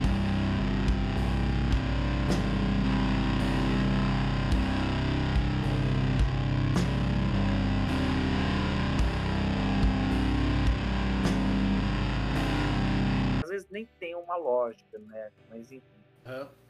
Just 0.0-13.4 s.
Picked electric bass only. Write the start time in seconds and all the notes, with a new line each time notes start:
0.04 C1
0.59 G1
1.16 A#1
2.28 G#1
3.39 G1
4.52 C1
5.63 G1
6.76 A#1
7.31 G1
7.87 D#1
8.99 C1
9.55 G1
10.11 A#1
11.23 G#1
12.35 G1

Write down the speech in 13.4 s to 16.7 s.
Às vezes nem tem uma lógica, né? Mas enfim. É.